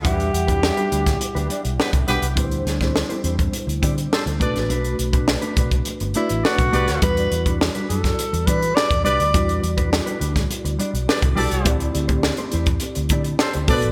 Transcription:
<<
  \new Staff \with { instrumentName = "Horn section" } { \time 4/4 \key e \minor \tempo 4 = 103 <b g' b'>16 r2 r8. <b g' b'>16 r16 <b g' b'>8 | r2. <g' a' c''>16 r16 <a' b' d''>8 | r2. <a' b' d''>16 r16 <g' b' d''>8~ | <g' b' d''>16 r2 r8. <g' b' d''>16 r16 <g' b' d''>8 |
r2. <g' b' d''>16 r16 <g' a' d''>8~ | <g' a' d''>16 r2 r8. <g' a' c''>16 r16 <a' b' d''>8 | }
  \new Staff \with { instrumentName = "Alto saxophone" } { \time 4/4 \key e \minor g'2. r4 | r1 | r2 r8 e'8 fis'4 | b'4 r8 a'4 b'8 d''8 d''8~ |
d''8 r2. r8 | r1 | }
  \new Staff \with { instrumentName = "Tine electric piano" } { \time 4/4 \key e \minor <g e' e'' fis''>1 | <g d' e' b' c''>2.~ <g d' e' b' c''>8 <a c' d' fis' b'>8~ | <a c' d' fis' b'>2~ <a c' d' fis' b'>8 <a d' fis' b'>4. | <g e' fis' d''>1 |
<g e' fis' d''>2.~ <g e' fis' d''>8 <g e' fis' d''>8 | <c' e' g' d''>2.~ <c' e' g' d''>8 <b fis' a' c'' d''>8 | }
  \new Staff \with { instrumentName = "Clean electric guitar" } { \time 4/4 \key e \minor <g d' fis' b'>8 r16 <g d' fis' b'>16 r16 <g d' fis' b'>16 <g d' fis' b'>16 r8 <g d' fis' b'>16 <g d' fis' d''>16 r8. <g d' fis' b'>16 r16 | <c' e' g' c''>8 r16 <c' e' g' c''>16 r16 <c' e' g' c''>16 <c' e' g' c''>16 r8. <c' e' g' d''>16 r8. <a d' fis' b'>16 r16 | <a d' fis' b'>8 r16 <a d' fis' b'>16 r16 <a d' fis' b'>16 <a d' fis' b'>16 r8. <a d' fis' d''>16 r8. <a d' fis' b'>16 r16 | <g d' fis' b'>8 r16 <g d' fis' b'>16 r16 <g d' fis' b'>16 <g d' fis' b'>16 r8. <g d' fis' d''>16 r8. <g d' fis' b'>16 r16 |
<g d' fis' b'>8 r16 <g d' fis' b'>16 r16 <g d' fis' b'>16 <g d' fis' b'>16 r8. <g d' fis' d''>16 r8. <g d' fis' b'>16 r16 | <a e' g' c''>8 r16 <a e' g' c''>16 r16 <a e' g' c''>16 <a e' g' c''>16 r8. <a e' g' d''>16 r8 <a e' g' c''>16 <a d' fis' b'>16 r16 | }
  \new Staff \with { instrumentName = "Fingered electric bass" } { \clef bass \time 4/4 \key e \minor e,8 e,8. r16 d,8 r16 d,16 r16 b,,16 r16 c,16 b,,16 c,16 | d,8 d,8. r16 e,8 r16 d,16 d8 r16 d,16 b,,16 a,,16 | b,,8 b,,8. r16 b,,8 r16 g,,16 r16 a,,16 r16 b,,16 c,16 d,16 | e,8 e,8. r16 fis,8 r16 e,16 e8 r16 e,16 c,16 d,16 |
e,8 e,8. r16 d,8 r16 d,16 r16 b,,16 r16 c,16 b,,16 c,16 | d,8 d,8. r16 e,8 r16 d,16 d8 r16 d,16 b,,16 a,,16 | }
  \new DrumStaff \with { instrumentName = "Drums" } \drummode { \time 4/4 <hh bd>16 hh16 hh16 <hh bd>16 sn16 hh16 hh16 <hh bd sn>16 hh16 hh16 hh16 hh16 sn16 <hh bd>16 hh16 hh16 | <hh bd>16 hh16 <hh sn>16 <hh bd sn>16 sn16 hh16 hh16 <hh bd>16 hh16 hh16 <hh bd>16 hh16 sn16 hh16 <hh bd>16 <hh sn>16 | hh16 hh16 hh16 <hh bd>16 sn16 hh16 <hh bd>16 <hh bd>16 hh16 hh16 hh16 hh16 sn16 <hh bd>16 hh16 <hh sn>16 | <hh bd>16 hh16 hh16 <hh bd>16 sn16 hh16 hh16 <hh bd sn>16 hh16 hh16 <hh bd>16 hh16 sn16 <hh bd>16 hh16 hh16 |
<hh bd>16 hh16 hh16 <hh bd>16 sn16 hh16 hh16 <hh bd sn>16 hh16 hh16 hh16 hh16 sn16 <hh bd>16 hho16 hh16 | <hh bd>16 hh16 hh16 <hh bd>16 sn16 hh16 hh16 <hh bd>16 hh16 hh16 <hh bd>16 hh16 sn16 hh16 <hho bd>16 hh16 | }
>>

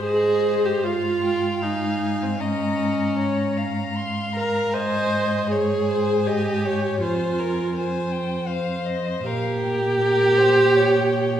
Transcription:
<<
  \new Staff \with { instrumentName = "Violin" } { \time 3/4 \key aes \major \tempo 4 = 78 ees''4 f''8 g''8 aes''4 | bes''4 bes''4 c'''8 bes''8 | aes''4 aes''2 | aes''4 aes''8 g''8 f''8 ees''8 |
f''8 g''2~ g''8 | }
  \new Staff \with { instrumentName = "Violin" } { \time 3/4 \key aes \major c''4 f''2 | ees''4 des''8 f''4. | ees''4 des''8 c''8 ees''8 des''8 | c''8 bes'8 c''4 c''4 |
bes'4 bes'8 c''8 des''4 | }
  \new Staff \with { instrumentName = "Viola" } { \time 3/4 \key aes \major aes'8. g'16 f'4 ees'8. c'16 | des'2 r8 bes'8 | c''4 aes'4 g'4 | f'2 r4 |
g'2. | }
  \new Staff \with { instrumentName = "Cello" } { \clef bass \time 3/4 \key aes \major aes,2.~ | aes,2. | aes,2. | f,2. |
bes,2. | }
>>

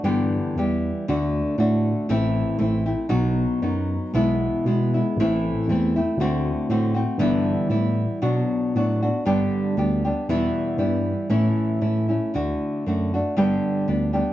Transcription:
<<
  \new Staff \with { instrumentName = "Nylon-string guitar" } { \time 2/4 \key g \major \tempo 4 = 117 <g, d e g b g'>4 <e g b g'>4 | <d a d' fis'>4 <d a d' fis'>4 | <a, e a c' e'>4 <e a c' e'>8 <a c' e'>8 | <b, fis b dis' fis'>4 <fis b dis' fis'>4 |
<b, e gis b e'>4 <e gis b e'>8 <gis b e'>8 | <a, e a c' e'>4 <e a c' e'>8 <a c' e'>8 | <d a c' fis'>4 <d a c' fis'>8 <a c' fis'>8 | <g, d e g b e'>4 <e g b e'>4 |
\key b \minor <b, fis b d' fis'>4 <fis b d' fis'>8 <b d' fis'>8 | <g, d g b d' g'>4 <g b d' g'>8 <g b d' g'>8 | <e, b, e g b e'>4 <e g b e'>4 | <a, e a cis' e'>4 <e a cis' e'>8 <a cis' e'>8 |
<d a d' fis'>4 <d a d' fis'>8 <a d' fis'>8 | <g, d g b d' g'>4 <g b d' g'>8 <g b d' g'>8 | }
  \new Staff \with { instrumentName = "Tine electric piano" } { \clef bass \time 2/4 \key g \major g,4 e,4 | d,4 a,4 | a,,4 a,,4 | b,,4 fis,4 |
b,,4 b,4 | a,,4 e,4 | d,4 a,4 | g,4 a,4 |
\key b \minor b,8 r8 a,4 | g,8 r8 d,4 | e,8 r8 g,4 | a,8 r8 a,4 |
d,8 r8 fis,4 | g,8 r8 d,4 | }
>>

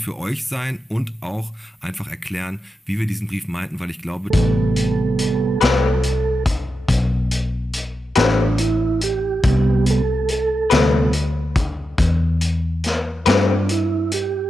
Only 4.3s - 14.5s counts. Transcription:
<<
  \new Staff \with { instrumentName = "Clean electric guitar" } { \time 12/8 \key a \minor \tempo 4. = 47 r4. <a c' g' b'>8 r2 r8 <a c' g' b'>8 r4 | r4. <a c' g' b'>8 r2 r8 <a c' g' b'>8 r4 | }
  \new Staff \with { instrumentName = "Tonewheel organ" } { \time 12/8 \key a \minor a'2~ a'8 r2 d'8 e'8 g'8~ | g'8 a'8 a'4 r2 r8 d'8 e'8 g'8 | }
  \new Staff \with { instrumentName = "Tonewheel organ" } { \clef bass \time 12/8 \key a \minor <c g b>4. r1 r8 | <c g b>8 r4 <c g b>8 r1 | }
  \new Staff \with { instrumentName = "Fingered electric bass" } { \clef bass \time 12/8 \key a \minor a,,4. c,4. b,,4. a,,4. | c,4. d,4. e,4. g,4. | }
  \new DrumStaff \with { instrumentName = "Drums" } \drummode { \time 12/8 <hh bd>8 hh8 hh8 <hh sn>8 hh8 <hh bd>8 <hh bd>8 hh8 hh8 <hh sn>8 hh8 hh8 | <hh bd>8 hh8 hh8 <hh sn>8 hh8 <hh bd>8 <hh bd>8 hh8 <hh sn>8 <hh sn>8 hh8 hh8 | }
>>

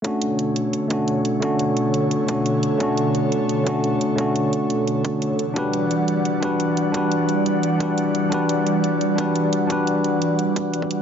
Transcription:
<<
  \new Staff \with { instrumentName = "Tine electric piano" } { \time 4/4 \key b \minor \tempo 4 = 174 <a cis' d' fis'>2~ <a cis' d' fis'>8 <a cis' d' fis'>4. | <a cis' d' fis'>2~ <a cis' d' fis'>8 <a cis' d' fis'>4. | <a cis' d' fis'>2~ <a cis' d' fis'>8 <a cis' d' fis'>4. | <a cis' d' fis'>2~ <a cis' d' fis'>8 r4. |
<d' fis' g' b'>2~ <d' fis' g' b'>8 <d' fis' g' b'>4. | <d' fis' g' b'>2~ <d' fis' g' b'>8 <d' fis' g' b'>4. | <d' fis' g' b'>2~ <d' fis' g' b'>8 <d' fis' g' b'>4. | <d' fis' g' b'>2~ <d' fis' g' b'>8 r4. | }
  \new Staff \with { instrumentName = "Analog synth pad" } { \time 4/4 \key b \minor <b, d a' cis''>1~ | <b, d a' cis''>1~ | <b, d a' cis''>1~ | <b, d a' cis''>2.~ <b, d a' cis''>8 <e g d'' fis''>8~ |
<e g d'' fis''>1~ | <e g d'' fis''>1~ | <e g d'' fis''>1~ | <e g d'' fis''>1 | }
  \new DrumStaff \with { instrumentName = "Drums" } \drummode { \time 4/4 <hh bd>8 hh8 hh8 hh8 hh8 <hh bd>8 hh8 hh8 | <hh bd>8 hh8 hh8 hh8 hh8 <hh bd>8 hh8 hh8 | <hh bd>8 hh8 hh8 hh8 hh8 <hh bd>8 hh8 hh8 | <hh bd>8 hh8 hh8 hh8 hh8 <hh bd>8 hh8 hh8 |
<hh bd>8 hh8 hh8 hh8 hh8 <hh bd>8 hh8 hh8 | <hh bd>8 hh8 hh8 hh8 hh8 <hh bd>8 hh8 hh8 | <hh bd>8 hh8 hh8 hh8 hh8 <hh bd>8 hh8 hh8 | <hh bd>8 hh8 hh8 hh8 hh8 <hh bd>8 hh16 bd16 hh8 | }
>>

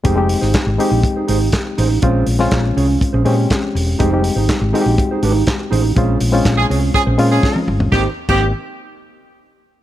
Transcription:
<<
  \new Staff \with { instrumentName = "Clean electric guitar" } { \time 4/4 \key f \minor \tempo 4 = 122 <ees' aes' c''>8 r16 <ees' aes' c''>16 r8 <ees' aes' c''>8 r16 <ees' aes' c''>16 <ees' aes' c''>8 r8 <ees' aes' c''>8 | <des' aes' c''>8 r16 <des' aes' c''>16 r8 <des' aes' des''>8 r16 <des' aes' c''>16 <des' aes' c''>8 r4 | <ees' aes' c''>8 r16 <ees' aes' c''>16 r8 <ees' aes' c''>8 r16 <ees' aes' c''>16 <ees' aes' c''>8 r8 <ees' aes' c''>8 | <des' aes' c''>8 r16 <des' aes' c''>16 r8 <des' aes' des''>8 r16 <des' aes' c''>16 <des' aes' c''>8 r4 |
<ees' g' c''>16 r8 <ees' g' c''>16 r2. | }
  \new Staff \with { instrumentName = "Horn section" } { \time 4/4 \key f \minor r1 | r1 | r1 | r4 r16 <f des' aes'>16 r8 <f des' aes'>16 r8 <f des' aes'>8. r8 |
<ees c' g'>16 r8 <ees c' g'>8 r2 r8. | }
  \new Staff \with { instrumentName = "Reed electric piano" } { \time 4/4 \key f \minor <aes c' ees' g'>16 <aes c' ees' g'>4 r16 <aes c' ees' g'>4. r4 | <aes c' des' f'>8 r16 <aes c' des' f'>4~ <aes c' des' f'>16 r8 <aes c' des' g'>4~ <aes c' des' g'>16 r16 | <aes c' ees' g'>16 <g aes c' ees' g'>4 r16 <aes c' ees' ges' g'>4. r4 | <aes c' des' f'>8 r16 <aes c' des' f'>4~ <aes c' des' f'>16 r8 <aes c' des' f'>4~ <aes c' des' f'>16 r16 |
<bes c' ees' g'>16 r8 <bes c' ees' g'>8 r2 r8. | }
  \new Staff \with { instrumentName = "Fingered electric bass" } { \clef bass \time 4/4 \key f \minor f,,8. aes,,16 r16 aes,,16 r16 bes,,16 r8 aes,,8 r8 a,,8 | bes,,8 bes,,8 bes,,8 c,8 r16 bes,,16 bes,8 r8 fes,,8 | f,,8. aes,,16 r16 aes,,16 r16 bes,,16 r8 aes,,8 r8 a,,8 | bes,,8 bes,,8 bes,,8 c,8 r16 bes,,16 bes,8 r8 g,,8 |
aes,,16 r8 aes,,8 r2 r8. | }
  \new DrumStaff \with { instrumentName = "Drums" } \drummode { \time 4/4 <hh bd>8 hho16 sn16 <hc hh bd sn>8 hho8 <hh bd>8 hho8 <hc hh bd sn>8 hho8 | <hh bd>8 hho16 sn16 <hc hh bd sn>8 hho8 <hh bd>8 hho8 <hc hh bd sn>8 hho8 | <hh bd>8 hho8 <hc hh bd sn>8 hho8 <hh bd>8 hho8 <hc hh bd sn>8 hho8 | <hh bd>8 hho8 <hc hh bd sn>8 hho8 <hh bd>8 hho8 <bd sn>16 tommh16 toml16 tomfh16 |
<bd sn>8. <cymc bd>16 r4 r4 r4 | }
>>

